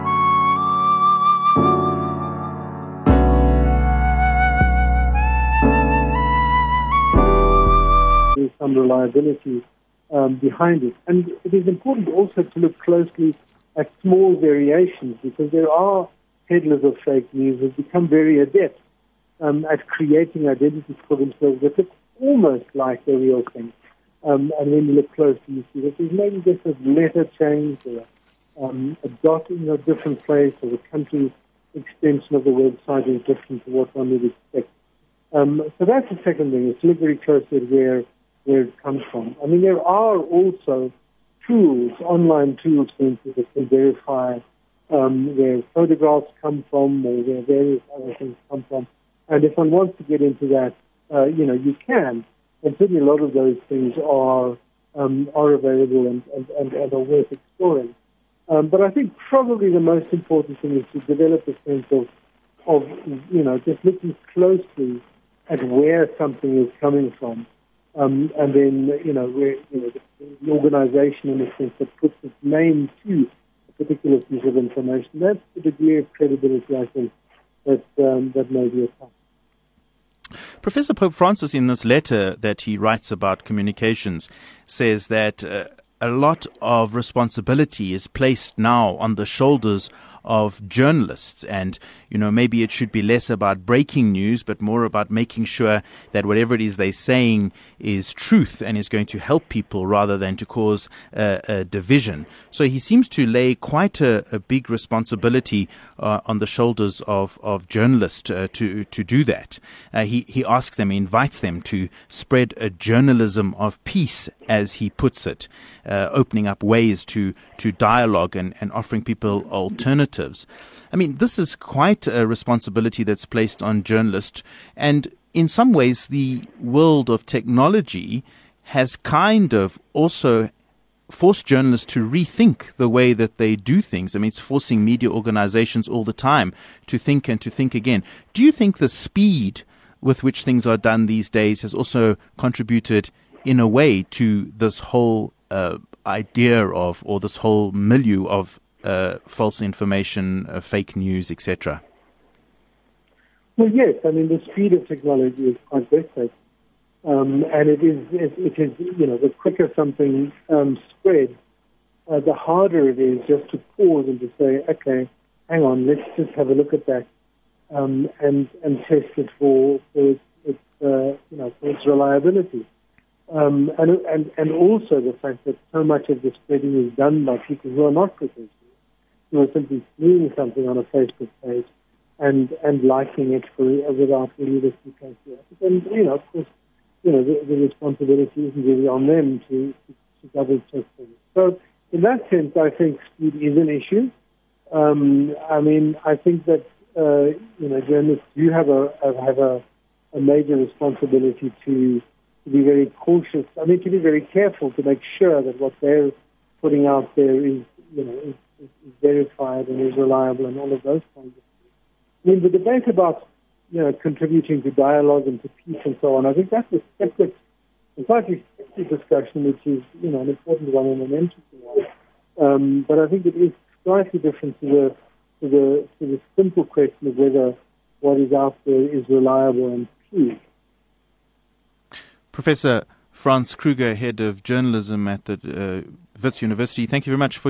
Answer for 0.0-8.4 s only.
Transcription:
Already playing: grand piano F#2 D3 F#3 A3 C#4 F#4
0.05 flute C#6
0.56 flute D6
1.55 grand piano F#2 D3 F#3 A3 C#4 F4
1.65 grand piano F#4
3.06 808-style bass B1, grand piano D3 A3 B3
3.11 grand piano C#4 F#4
3.60 flute F#5
4.61 808-style bass B1
5.13 flute A5
5.62 grand piano D3 A3 B3 C#4 A4
6.15 flute B5
6.92 flute C#6
7.13 808-style bass E1, grand piano E3 G3 B3, flute D6
7.18 grand piano D4 F#4
7.26 grand piano G4
7.66 808-style bass E1

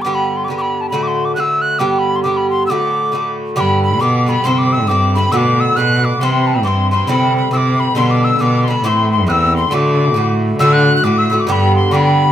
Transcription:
0.02 bouzouki G2, tin whistle D6
0.06 bouzouki D3 B3 G4
0.15 tin whistle B5
0.37 tin whistle C6
0.44 bouzouki G2, tin whistle D6
0.50 bouzouki D3 B3 G4
0.58 tin whistle B5 D6
0.81 tin whistle A5
0.90 bouzouki A2 D3 A3, tin whistle B5
0.94 bouzouki F#4
1.03 tin whistle D6
1.08 tin whistle C6
1.25 tin whistle D6
1.35 bouzouki A2 D3 A3 F#4, tin whistle F#6
1.40 tin whistle E6
1.62 tin whistle F#6
1.79 bouzouki G2 D3 B3 G4, tin whistle D6
1.94 tin whistle D6
1.99 tin whistle B5
2.16 tin whistle C6
2.23 bouzouki G2 D3 B3 G4, tin whistle D6
2.37 tin whistle B5
2.50 tin whistle C6
2.66 bouzouki A2 D3, tin whistle D6 E6
2.71 bouzouki A3 F#4
3.12 bouzouki A2 D3 A3 F#4
3.56 bouzouki G2 D3 B3 G4, cello G2, tin whistle B5 D6
3.60 tin whistle B5
3.83 tin whistle B5
3.99 bouzouki G2 D3 B3 G4, cello B2, tin whistle D6
4.26 bouzouki G2 D3 B3 G4, tin whistle B5
4.44 bouzouki G2 D3 C4 E4, cello C3, tin whistle C6
4.58 tin whistle D6
4.73 tin whistle E6
4.87 bouzouki G2 D3 C4 E4, cello G2, tin whistle D6
5.15 bouzouki G2 D3 C4 E4, tin whistle B5
5.32 bouzouki A2 D3 B3 F#4, cello B2, tin whistle D6 E6
5.37 tin whistle D6
5.60 tin whistle E6
5.75 bouzouki A2 D3 B3, cello B2, tin whistle F#6
5.80 bouzouki F#4
6.04 tin whistle D6
6.20 bouzouki G2 E3 C4 E4, cello C3, tin whistle C6 D6
6.24 tin whistle C6
6.46 tin whistle A5
6.56 tin whistle B5
6.63 bouzouki G2 E3 C4 E4, cello G2, tin whistle C6 D6
6.68 tin whistle C6
6.91 bouzouki G2 E3 C4 E4, tin whistle C6
7.07 bouzouki G2 D3 C4 E4, cello C3, tin whistle B5
7.36 tin whistle B5
7.51 bouzouki G2 D3 C4 E4, cello C3, tin whistle D6 E6
7.57 tin whistle D6
7.80 tin whistle B5
7.95 bouzouki G2 D3 B3 D4, cello B2, tin whistle C6
8.10 tin whistle D6
8.24 tin whistle E6
8.39 bouzouki G2 D3 B3 D4, cello B2, tin whistle D6
8.62 tin whistle C6
8.68 bouzouki G2 D3 B3 D4, tin whistle B5
8.83 cello A2, bouzouki A2 E3 C4 E4, tin whistle C6 D6
8.88 tin whistle C6
9.11 tin whistle C6
9.27 cello E2, bouzouki A2 E3 C4 E4, tin whistle E6 F#6
9.32 tin whistle E6
9.55 tin whistle C6
9.71 bouzouki A2 D3 A3 F#4, cello D3, tin whistle D6
10.14 bouzouki A2 D3 A3 F#4, cello A2
10.59 bouzouki A2 D3 A3 F#4, cello D3, tin whistle E6
10.73 tin whistle F#6
10.96 tin whistle F#6
11.03 cello A2, bouzouki A2 D3 A3 F#4, tin whistle D6
11.18 tin whistle E6
11.30 bouzouki A2 D3 A3 F#4
11.40 tin whistle D6
11.47 cello G2, bouzouki G2 D3 B3 G4, tin whistle B5 D6
11.52 tin whistle B5
11.76 tin whistle C6
11.91 bouzouki G2 D3 B3 G4, cello D3, tin whistle B5 D6
11.96 tin whistle B5

